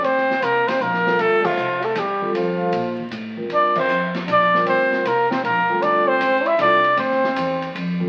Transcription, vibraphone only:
X:1
M:3/4
L:1/8
Q:"Swing" 1/4=156
K:Dm
V:1 name="Vibraphone"
z4 z [G,CFA]- | [G,CFA]2 z3 [G,CFA]- | [G,CFA]2 z3 [G,CFB]- | [G,CFB]2 z3 [G,CFB]- |
[G,CFB]2 z3 [G,CFA]- | [G,CFA]2 z2 [G,CFA] z | z4 z [G,CFA] |]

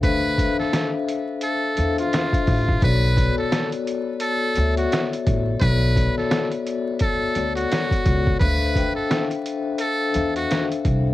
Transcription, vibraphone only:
X:1
M:4/4
L:1/16
Q:"Swing 16ths" 1/4=86
K:Dlyd
V:1 name="Vibraphone"
[DA=ce=f]2 [DAcef]4- [DAcef] z3 [DAcef]4 z2 | [B,FAcd]2 [B,FAcd]4- [B,FAcd] z3 [B,FAce]4 z2 | [B,FAcd]2 [B,FAcd]4- [B,FAcd] z3 [B,FAcd]4 z2 | [DA=ce=f]2 [DAce=g]4- [DAceg] z3 [DAcef]4 z2 |]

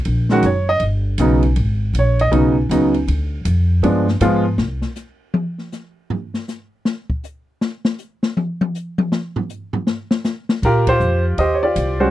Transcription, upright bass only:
X:1
M:4/4
L:1/8
Q:"Swing" 1/4=159
K:Ablyd
V:1 name="Upright bass" clef=bass
B,,,2 _G,,,2 =G,,,2 =B,,,2 | A,,,2 B,,,2 _C,,2 _D,,2 | D,,2 F,,2 G,,2 A,,2 | C,, z6 z |
z8 | z8 | z8 | B,,2 F,,2 E,,2 C,,2 |]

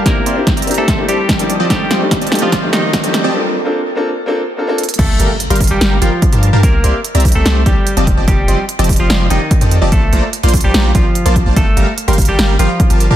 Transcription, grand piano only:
X:1
M:4/4
L:1/16
Q:1/4=146
K:Gm
V:1 name="Grand piano"
[B,CD=EG]2 z [B,CDEG] z2 [B,CDEG] z2 [B,CDEG] z3 [B,CDEG] z2 | [A,CDEG]2 z [A,CDEG] z2 [A,CDEG] z2 [A,CDEG] z3 [A,CDEG] z2 | [B,CDFA]2 z [B,CDFA] z2 [B,CDFA] z2 [B,CDFA] z2 [B,CDFA] [B,CDFA] z2 | z16 |
z16 | z16 | z16 | z16 |]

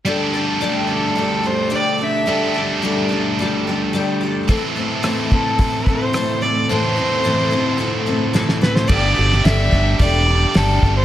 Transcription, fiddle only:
X:1
M:4/4
L:1/16
Q:1/4=108
K:Ador
V:1 name="Fiddle"
z6 A4 c2 d3/2 d/2 e2- | e2 z12 z2 | z6 A4 c4 d2 | c12 z2 B c |
d4 e4 d4 A3 c |]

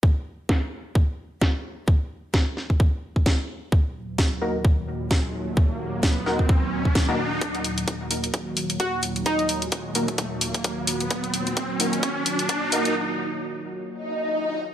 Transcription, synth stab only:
X:1
M:4/4
L:1/16
Q:"Swing 16ths" 1/4=130
K:Ebm
V:1 name="Synth stab"
z16 | z16 | z6 [B,EGB] z8 z | z6 [B,EGB] z6 [B,EGB] z2 |
z6 [B,EGB] z8 z | z6 [B,EGB] z8 z | z6 [B,EGB] z6 z [B,EGB] z | z16 |]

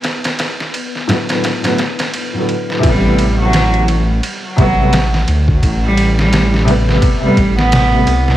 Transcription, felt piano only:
X:1
M:4/4
L:1/16
Q:"Swing 16ths" 1/4=86
K:Ador
V:1 name="Felt piano" clef=bass
z6 [A,,D,F,A,B,]3 [A,,D,F,A,B,] z3 [A,,D,F,A,B,]3 | [C,E,A,B,]6 z4 [C,G,A,B,] [C,G,A,B,] z4 | z6 [C,G,A,B,]3 [C,G,A,B,] z3 [C,G,A,B,]3 |]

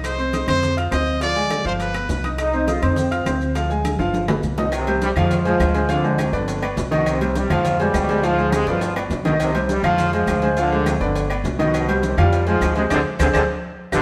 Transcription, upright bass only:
X:1
M:4/4
L:1/8
Q:1/4=205
K:Cm
V:1 name="Upright bass" clef=bass
C,,3 F,,3 D,,2- | D,,3 G,,,3 C,,2- | C,,3 F,,3 D,,2- | D,,3 G,,,3 C,,2- |
C,,3 F,,3 D,,2- | D,,3 G,,,3 C,,2- | C,,3 F,,3 D,,2- | D,,3 G,,,3 C,,2- |
C,,3 F,,3 D,,2- | D,,3 G,,,3 C,,2- | C,,3 F,,3 D,,2 | D,, z D,, D,, z3 G,,, |]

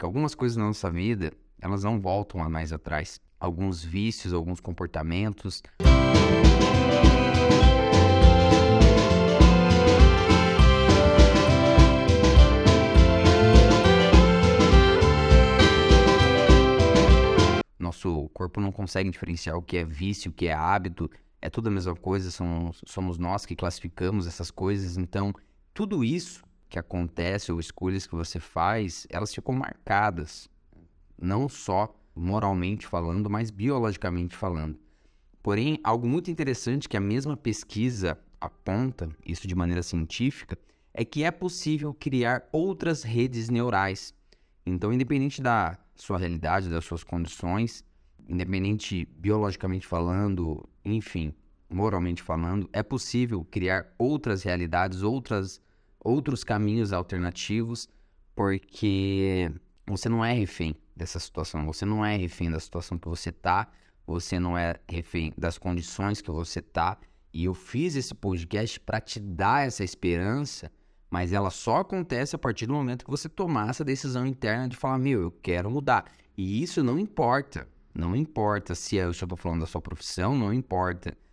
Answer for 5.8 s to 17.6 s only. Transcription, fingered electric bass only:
X:1
M:4/4
L:1/16
Q:"Swing 16ths" 1/4=102
K:C
V:1 name="Fingered electric bass" clef=bass
C,3 E,3 C,2 C,3 C,3 ^F,,2 | F,,3 A,,3 F,2 F,3 F,,3 F,2 | C,,3 E,,3 C,2 C,3 C,,3 C,2 | F,,3 A,,3 F,2 F,3 F,,3 D,,2 |
C,,3 E,,3 C,2 C,3 C,,3 E,,2 |]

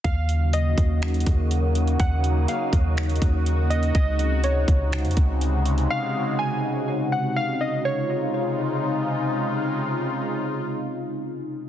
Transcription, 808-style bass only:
X:1
M:4/4
L:1/16
Q:1/4=123
K:Db
V:1 name="808-style bass" clef=bass
E,,6 E,,4 E,,6 | E,,4 z2 E,,4 E,,6 | D,,6 D,,3 F,, D,,6 | z16 |
z16 | z16 |]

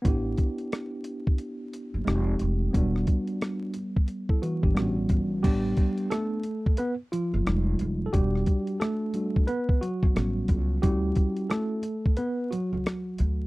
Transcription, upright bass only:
X:1
M:4/4
L:1/16
Q:"Swing 16ths" 1/4=89
K:Amix
V:1 name="Upright bass" clef=bass
A,,,2 z8 z F,,, =F,,,2 F,,,2 | E,,,2 z8 z G,,, A,,,2 G,,,2 | A,,,2 z8 z F,,, =F,,,2 F,,,2 | E,,,2 z8 z G,,, A,,,2 C,,2 |
D,,2 z8 z C,, z2 D,,2 |]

